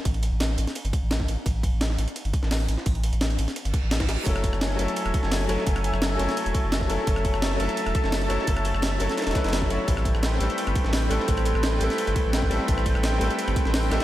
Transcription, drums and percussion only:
0.05 kick, closed hi-hat, ride
0.14 ride
0.23 closed hi-hat, ride
0.40 snare, closed hi-hat, ride
0.58 closed hi-hat, ride
0.67 snare, closed hi-hat
0.75 closed hi-hat, ride
0.85 closed hi-hat, ride
0.93 kick, closed hi-hat, ride
1.11 snare, closed hi-hat, ride
1.20 kick, snare
1.28 closed hi-hat, ride
1.46 kick, closed hi-hat, ride
1.63 kick, closed hi-hat, ride
1.81 snare, closed hi-hat, ride
1.90 snare
1.98 closed hi-hat, ride
2.08 closed hi-hat
2.16 closed hi-hat, ride
2.25 ride
2.34 kick, closed hi-hat, ride
2.43 snare
2.51 snare, closed hi-hat, open hi-hat
2.60 ride
2.68 closed hi-hat, ride
2.78 snare
2.86 kick, closed hi-hat, ride
2.95 ride
3.04 closed hi-hat, ride
3.13 closed hi-hat
3.21 snare, closed hi-hat, ride
3.30 closed hi-hat
3.39 closed hi-hat, ride
3.48 snare, closed hi-hat
3.56 closed hi-hat, ride
3.65 closed hi-hat, ride
3.74 kick, closed hi-hat, ride
3.91 snare, closed hi-hat, ride
4.00 kick, snare, ride
4.09 snare, closed hi-hat, ride
4.26 kick, closed hi-hat, ride
4.36 cross-stick
4.44 kick, closed hi-hat, ride
4.53 cross-stick
4.61 snare, closed hi-hat, ride
4.70 snare
4.79 closed hi-hat, ride
4.88 closed hi-hat
4.96 closed hi-hat, ride
5.06 cross-stick, ride
5.14 kick, closed hi-hat, ride
5.23 snare
5.32 snare, closed hi-hat, open hi-hat
5.41 ride
5.49 cross-stick, closed hi-hat, ride
5.58 snare
5.67 kick, closed hi-hat, ride
5.76 cross-stick, ride
5.84 closed hi-hat, ride
5.94 cross-stick
6.02 snare, closed hi-hat, ride
6.19 closed hi-hat, ride
6.29 snare, closed hi-hat
6.37 closed hi-hat, ride
6.46 closed hi-hat, ride
6.54 kick, closed hi-hat, ride
6.72 snare, closed hi-hat, ride
6.81 kick, snare
6.90 closed hi-hat, ride
7.07 kick, closed hi-hat, ride
7.16 cross-stick
7.25 kick, closed hi-hat, ride
7.34 cross-stick
7.42 snare, closed hi-hat, ride
7.51 snare
7.60 closed hi-hat, ride
7.69 closed hi-hat
7.77 closed hi-hat, ride
7.86 cross-stick, ride
7.95 kick, closed hi-hat, ride
8.04 snare
8.12 snare, closed hi-hat, open hi-hat
8.21 ride
8.30 cross-stick, closed hi-hat, ride
8.39 snare
8.47 kick, closed hi-hat, ride
8.56 cross-stick, ride
8.65 closed hi-hat, ride
8.75 cross-stick
8.82 snare, closed hi-hat, ride
9.00 closed hi-hat, ride
9.10 snare, closed hi-hat
9.18 snare, closed hi-hat, ride
9.22 snare, ride
9.27 snare, closed hi-hat, ride
9.31 snare, ride
9.35 kick, snare, closed hi-hat, ride
9.44 snare, ride
9.49 snare, ride
9.53 snare, closed hi-hat, ride
9.62 kick, snare
9.70 closed hi-hat, ride
9.88 kick, closed hi-hat, ride
9.97 cross-stick
10.05 kick, closed hi-hat, ride
10.15 cross-stick
10.23 snare, closed hi-hat, ride
10.32 snare
10.40 closed hi-hat, ride
10.50 closed hi-hat
10.58 closed hi-hat, ride
10.67 cross-stick, ride
10.75 kick, closed hi-hat, ride
10.84 snare
10.93 snare, closed hi-hat, open hi-hat
11.02 ride
11.11 cross-stick, closed hi-hat, ride
11.20 snare
11.28 kick, closed hi-hat, ride
11.37 cross-stick, ride
11.45 closed hi-hat, ride
11.55 cross-stick
11.63 snare, closed hi-hat, ride
11.81 closed hi-hat, ride
11.90 snare, closed hi-hat
11.98 closed hi-hat, ride
12.07 closed hi-hat, ride
12.16 kick, closed hi-hat, ride
12.33 snare, closed hi-hat, ride
12.42 kick, snare
12.51 closed hi-hat, ride
12.68 kick, closed hi-hat, ride
12.78 cross-stick
12.86 kick, closed hi-hat, ride
12.95 cross-stick
13.03 snare, closed hi-hat, ride
13.12 snare
13.21 closed hi-hat, ride
13.30 closed hi-hat
13.39 closed hi-hat, ride
13.48 cross-stick, ride
13.56 kick, closed hi-hat, ride
13.65 snare
13.74 snare, closed hi-hat, open hi-hat
13.83 ride
13.91 cross-stick, snare, closed hi-hat, ride
14.00 snare, ride

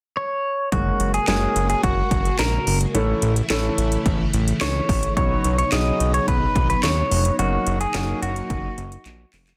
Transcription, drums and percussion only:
0.72 kick, closed hi-hat
1.00 closed hi-hat
1.14 closed hi-hat
1.28 snare, clap, closed hi-hat
1.56 closed hi-hat
1.70 closed hi-hat
1.83 kick, closed hi-hat
2.11 kick, closed hi-hat
2.25 closed hi-hat
2.39 snare, clap, closed hi-hat
2.67 open hi-hat
2.81 closed hi-hat
2.95 closed hi-hat
3.22 closed hi-hat
3.36 closed hi-hat
3.50 snare, clap, closed hi-hat
3.78 closed hi-hat
3.92 closed hi-hat
4.06 kick, closed hi-hat
4.34 closed hi-hat
4.48 closed hi-hat
4.61 snare, clap, closed hi-hat
4.89 kick, open hi-hat
5.03 closed hi-hat
5.17 kick, closed hi-hat
5.44 closed hi-hat
5.58 closed hi-hat
5.72 snare, clap, closed hi-hat
6.00 closed hi-hat
6.14 closed hi-hat
6.28 kick, closed hi-hat
6.56 kick, closed hi-hat
6.70 closed hi-hat
6.83 snare, clap, closed hi-hat
7.12 open hi-hat
7.25 closed hi-hat
7.39 closed hi-hat
7.67 closed hi-hat
7.81 closed hi-hat
7.94 snare, clap, closed hi-hat
8.23 closed hi-hat
8.36 closed hi-hat
8.50 kick, closed hi-hat
8.78 closed hi-hat
8.92 closed hi-hat
9.06 clap, closed hi-hat
9.33 clap, open hi-hat
9.47 clap, closed hi-hat

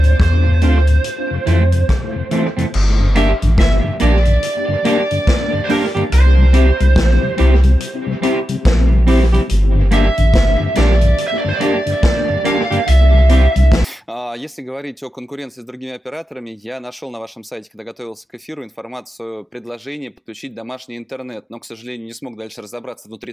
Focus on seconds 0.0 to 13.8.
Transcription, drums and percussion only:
0.04 closed hi-hat
0.20 kick, cross-stick, closed hi-hat
0.62 closed hi-hat
0.87 closed hi-hat
1.04 closed hi-hat
1.47 closed hi-hat
1.72 closed hi-hat
1.89 kick, cross-stick, closed hi-hat
2.31 closed hi-hat
2.58 closed hi-hat
2.74 crash
3.16 closed hi-hat
3.42 closed hi-hat
3.58 kick, snare, closed hi-hat
4.00 closed hi-hat
4.25 closed hi-hat
4.43 closed hi-hat
4.85 closed hi-hat
5.11 closed hi-hat
5.27 kick, snare, closed hi-hat
5.69 open hi-hat
5.97 closed hi-hat
6.12 closed hi-hat
6.54 closed hi-hat
6.80 closed hi-hat
6.96 kick, snare, closed hi-hat
7.38 closed hi-hat
7.63 closed hi-hat
7.80 closed hi-hat
8.23 closed hi-hat
8.49 closed hi-hat
8.65 kick, snare, closed hi-hat
9.07 open hi-hat
9.34 closed hi-hat
9.49 closed hi-hat
9.91 closed hi-hat
10.18 closed hi-hat
10.34 kick, snare, closed hi-hat
10.75 snare, closed hi-hat
11.01 closed hi-hat
11.18 closed hi-hat
11.61 closed hi-hat
11.87 closed hi-hat
12.03 kick, snare, closed hi-hat
12.45 closed hi-hat
12.72 closed hi-hat
12.87 closed hi-hat
13.29 closed hi-hat
13.56 closed hi-hat
13.72 kick, snare, closed hi-hat

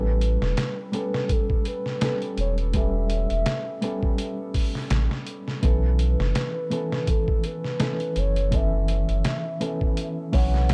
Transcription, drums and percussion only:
0.21 closed hi-hat
0.42 snare
0.57 snare, closed hi-hat
0.93 closed hi-hat
1.14 snare
1.29 kick, closed hi-hat
1.50 kick
1.65 closed hi-hat
1.86 snare
2.01 snare, closed hi-hat
2.22 closed hi-hat
2.38 closed hi-hat
2.58 closed hi-hat
2.74 kick, closed hi-hat
3.10 closed hi-hat
3.30 closed hi-hat
3.46 snare, closed hi-hat
3.82 closed hi-hat
4.03 kick
4.18 closed hi-hat
4.54 kick, open hi-hat
4.75 snare
4.90 snare, closed hi-hat
5.11 snare
5.27 closed hi-hat
5.48 snare
5.63 kick, closed hi-hat
5.99 closed hi-hat
6.20 snare
6.35 snare, closed hi-hat
6.71 closed hi-hat
6.92 snare
7.07 kick, closed hi-hat
7.28 kick
7.44 closed hi-hat
7.64 snare
7.80 snare, closed hi-hat
8.00 closed hi-hat
8.16 closed hi-hat
8.36 closed hi-hat
8.52 kick, closed hi-hat
8.88 closed hi-hat
9.09 closed hi-hat
9.25 snare, closed hi-hat
9.61 closed hi-hat
9.81 kick
9.97 closed hi-hat
10.33 kick, open hi-hat
10.54 snare
10.69 snare, closed hi-hat

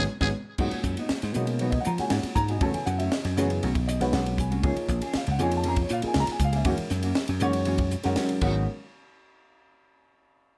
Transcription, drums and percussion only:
0.21 kick, snare
0.58 kick, crash
0.71 ride
0.83 kick, hi-hat pedal
0.97 ride
1.09 snare, ride
1.22 snare, ride
1.34 hi-hat pedal
1.47 ride
1.59 ride
1.72 kick, ride
1.85 hi-hat pedal
1.98 snare, ride
2.10 snare, ride
2.23 snare, ride
2.36 kick, hi-hat pedal
2.48 ride
2.61 kick, ride
2.74 ride
2.86 hi-hat pedal
3.00 ride
3.12 snare, ride
3.25 snare, ride
3.37 snare, hi-hat pedal
3.50 ride
3.63 ride
3.75 kick, ride
3.88 hi-hat pedal
4.01 snare, ride
4.13 snare, ride
4.26 ride
4.38 kick, hi-hat pedal
4.52 ride
4.63 kick, ride
4.77 ride
4.89 kick, hi-hat pedal
5.02 ride
5.13 snare, ride
5.27 ride
5.39 hi-hat pedal
5.51 ride
5.64 ride
5.76 kick, ride
5.89 hi-hat pedal
6.02 ride
6.14 snare, ride
6.27 snare, ride
6.40 kick, hi-hat pedal
6.53 ride
6.65 kick, ride
6.78 ride
6.90 snare, hi-hat pedal
7.03 ride
7.15 snare, ride
7.28 ride
7.40 hi-hat pedal
7.53 ride
7.65 ride
7.78 kick, ride
7.91 hi-hat pedal
8.03 snare, ride
8.16 snare, ride
8.29 ride
8.41 kick, crash

